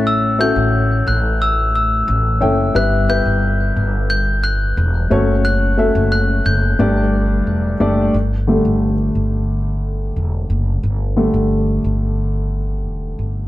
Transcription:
X:1
M:4/4
L:1/16
Q:1/4=89
K:Glyd
V:1 name="Glockenspiel"
e'2 g'4 f'2 e'2 e'4 z2 | f'2 g'6 g'2 f'6 | f'4 f'2 g'8 z2 | z16 |
z16 |]
V:2 name="Upright piano"
[CEAce]2 [CEFAc]8 z4 [CEAcg]2 | [B,EGBe]2 [B,EGBe]8 z4 [A,CFAc]2- | [A,CFAc]2 [A,CFAe]6 [A,DGAd]6 [A,DGAd]2 | z16 |
z16 |]
V:3 name="Upright piano" clef=bass
A,,4 z12 | G,,6 z8 z2 | z8 G,,6 z2 | z2 [D,G,A,]2 z12 |
z2 [D,G,A,]12- [D,G,A,]2 |]
V:4 name="Upright bass" clef=bass
A,,,3 A,,,3 A,,,6 A,,,2 F,,,2 | G,,,3 G,,,3 G,,,6 E,,,2 F,,,2- | F,,,3 F,,,3 F,,,2 G,,,4 E,,,2 F,,,2 | G,,,3 G,,,3 G,,,6 E,,,2 F,,,2 |
G,,,3 G,,,3 G,,,6 E,,,2 G,,,2 |]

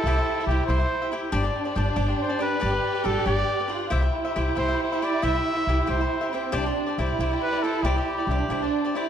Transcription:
X:1
M:6/8
L:1/16
Q:3/8=92
K:C
V:1 name="Cavaquinho"
[EGce] [Gce]2 [Gce] [EGce]2 [EGce] [Gce]2 [Gce] [EGce]2 | [DGcd] [Gcd]2 [Gcd] [DGcd]2 [DGcd] [Gcd]2 [Gcd] [DGcd]2 | [DGBd] [GBd]2 [GBd] [DGBd]2 [DGBd] [GBd]2 [GBd] [DGBd]2 | [EGce] [Gce]2 [Gce] [EGce]2 [EGce] [Gce]2 [Gce] [EGce]2 |
[EGce] [Gce]2 [Gce] [EGce]2 [EGce] [Gce]2 [Gce] [EGce]2 | [EGcd] [Gcd]2 [Gcd] [EGcd]2 [EGcd] [Gcd]2 [Gcd] [EGcd]2 | [EGcd] [Gcd]2 [Gcd] [EGcd]2 [EGcd] [Gcd]2 [Gcd] [EGcd]2 |]
V:2 name="Trumpet"
A4 G2 c4 z2 | z8 c2 B2- | B4 A2 d4 z2 | z6 c2 c2 d2 |
e6 c4 z2 | z8 B2 A2 | G8 z4 |]
V:3 name="Violin section"
E12 | D12 | G8- G2 F2 | E12- |
E8- E2 C2 | D4 E8- | E4 D2 D4 E2 |]
V:4 name="Upright bass" clef=bass
C,,2 z2 C,,2 C,,2 z4 | G,,,2 z2 G,,,2 G,,,2 z4 | G,,,2 z2 G,,,2 G,,,2 z4 | C,,2 z2 C,,2 C,,2 z4 |
C,,2 z2 C,,2 C,,2 z4 | C,,2 z2 C,,2 C,,2 z4 | C,,2 z2 C,,2 C,,2 z4 |]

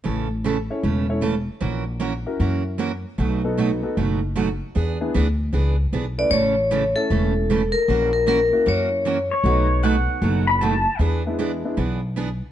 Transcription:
X:1
M:4/4
L:1/16
Q:"Swing" 1/4=153
K:A
V:1 name="Pedal steel guitar"
z16 | z16 | z16 | z16 |
z16 | z12 z2 c2- | c4 f6 b2 a4 | z16 |]
V:2 name="Vibraphone"
z16 | z16 | z16 | z12 z2 d2 |
c6 A8 _B2- | _B2 ^A2 A4 c6 z2 | z16 | z16 |]
V:3 name="Upright piano"
z6 [CEAc]2 z2 [CEAc]2 z4 | z6 [CEF^A]6 z4 | z2 [B,^DFA]4 [B,DFA]2 z8 | z2 [B,DEG]2 z8 z2 [A,CEB]2 |
z6 [A,CEA]6 z4 | z6 [^A,CEF]6 z4 | [A,B,^DF]8- [A,B,DF]2 z6 | z2 [G,B,DE]4 [G,B,DE]2 z8 |]
V:4 name="Steel-string acoustic guitar"
[C,E,A,CA]2 z2 [C,E,A,CA] z3 [C,E,A,CA]2 z2 [C,E,A,CA] z3 | [E,^A,CF^A]2 z2 [E,A,CFA] z3 [E,A,CFA]2 z2 [E,A,CFA] z3 | [B,,F,A,^DF]2 z2 [B,,F,A,DF] z3 [B,,F,A,DF]2 z2 [B,,F,A,DF] z3 | [E,B,DG]2 z2 [E,B,DG] z3 [E,B,DG]2 z2 [E,B,DG] z3 |
[C,E,A,CA]2 z2 [C,E,A,CA] z3 [C,E,A,CA]2 z2 [C,E,A,CA] z3 | [E,^A,CF^A]2 z2 [E,A,CFA] z3 [E,A,CFA]2 z2 [E,A,CFA] z3 | [B,,F,A,^DF]2 z2 [B,,F,A,DF] z3 [B,,F,A,DF]2 z2 [B,,F,A,DF] z3 | [E,B,DG]2 z2 [E,B,DG] z3 [E,B,DG]2 z2 [E,B,DG] z3 |]
V:5 name="Upright bass" clef=bass
A,,,8 E,,,8 | ^A,,,8 F,,8 | B,,,8 F,,,8 | E,,4 D,,4 C,,4 B,,,4 |
A,,,8 E,,,8 | ^A,,,8 F,,8 | B,,,8 F,,,8 | E,,8 B,,,8 |]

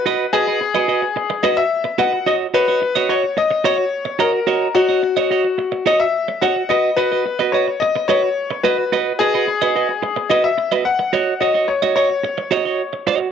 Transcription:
X:1
M:4/4
L:1/16
Q:1/4=108
K:G#m
V:1 name="Grand piano"
B2 G8 d e3 f2 | d2 B4 c2 d2 c4 A2- | A2 F8 d e3 f2 | d2 B4 c2 d2 c4 B2- |
B2 G8 d e3 f2- | f2 d2 c2 c8- c2 |]
V:2 name="Clean electric guitar"
[FBd] z [FBd] [FBd] z [FBd] [FBd] z3 [FBd] z3 [FBd] z | [Fcd] z [Fcd] [Fcd] z [Fcd] [Fcd] z3 [Fcd] z3 [Fcd] z | [Fcd] z [Fcd] [Fcd] z [Fcd] [Fcd] z3 [Fcd] z3 [Fcd] z | [FBd] z [FBd] [FBd] z [FBd] [FBd] z3 [FBd] z3 [FBd] z |
[FBd] z [FBd] [FBd] z [FBd] [FBd] z3 [FBd] z2 [FBd] z2 | [Fcd] z [Fcd] [Fcd] z [Fcd] [Fcd] z3 [Fcd] [Fcd] z2 [Fcd] z |]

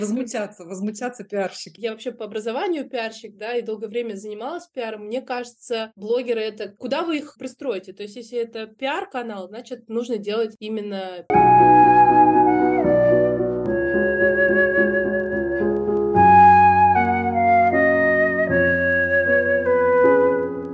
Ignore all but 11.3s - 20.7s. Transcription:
X:1
M:3/4
L:1/8
Q:1/4=78
K:F#
V:1 name="Flute"
g3 f =d z | c4- c z | g2 f e d2 | c3 B2 z |]
V:2 name="Grand piano"
(3B,,, [B,DF] [B,DF] (3[B,DF] [B,DF] [B,DF] (3B,,, [B,F] [B,F] | (3C,, [G,F] [G,F] (3[G,F] [G,F] [G,F] (3C,, [G,EG] [G,EG] | F,,2 A,2 [CF]2 | E,,2 B,2 [CG]2 |]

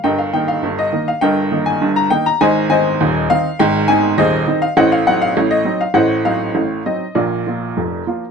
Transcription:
X:1
M:2/4
L:1/16
Q:1/4=101
K:Eb
V:1 name="Upright piano"
[Beg] f g f2 e2 f | [Beg]3 a2 b g b | [cea]2 [cea]4 f2 | g2 a2 [Ace]3 f |
[ce^f] =f ^f =f2 e2 f | [ce^f]2 =f4 e2 | [FBd]8 |]
V:2 name="Upright piano" clef=bass
[G,,,G,,]2 [E,B,E]2 [G,,,G,,]2 [E,B,E]2 | [G,,,G,,]2 [E,B,E]2 [G,,,G,,]2 [E,B,E]2 | [A,,,A,,]2 [E,CE]2 [E,,,E,,]2 [E,CE]2 | [A,,,A,,]2 [E,CE]2 [E,,,E,,]2 [E,CE]2 |
[=A,,,=A,,]2 [^F,CE]2 [A,,,A,,]2 [F,CE]2 | [=A,,,=A,,]2 [^F,CE]2 [A,,,A,,]2 [F,CE]2 | [B,,,B,,]2 [F,B,F]2 [F,,,F,,]2 [F,B,F]2 |]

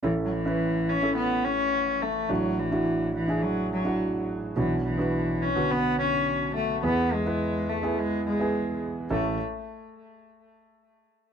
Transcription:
X:1
M:4/4
L:1/16
Q:1/4=106
K:A
V:1 name="Grand piano"
[CEA]3 [CEB]4 [CEA]6- [CEA] z2 | [DEF]3 [DEF]4 [DEG]4 [DEF]4- [DEF] | [B,DF]3 [B,DF]4 [D,B,F]6- [D,B,F] z2 | [B,EG]3 [B,EB]4 [B,EG]4 [B,EG]4- [B,EG] |
[CEA]2 z12 z2 |]
V:2 name="Grand piano" clef=bass
[A,,,A,,]16 | [A,,,A,,]16 | [B,,,B,,]16 | [E,,E,]16 |
A,,,2 z12 z2 |]
V:3 name="Cello" clef=bass
E,3/2 F,/2 E,4 C2 B,2 C4 A,2 | F,2 E,4 E,2 F,2 F,4 z2 | E,2 E,4 C2 B,2 C4 A,2 | B,2 G,4 A,2 G,2 G,4 z2 |
A,2 z12 z2 |]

